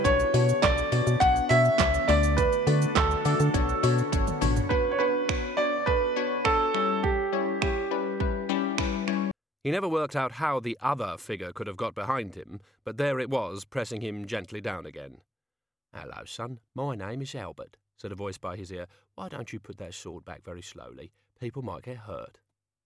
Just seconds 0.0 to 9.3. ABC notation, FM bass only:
X:1
M:4/4
L:1/16
Q:1/4=103
K:Bm
V:1 name="FM bass" clef=bass
B,,,2 B,,2 B,,,2 B,, B,, B,,,2 B,,2 C,,2 D,,2- | D,,2 D,2 D,,2 D, D, B,,,2 B,,2 G,,,2 A,,,2 | z16 | z16 |]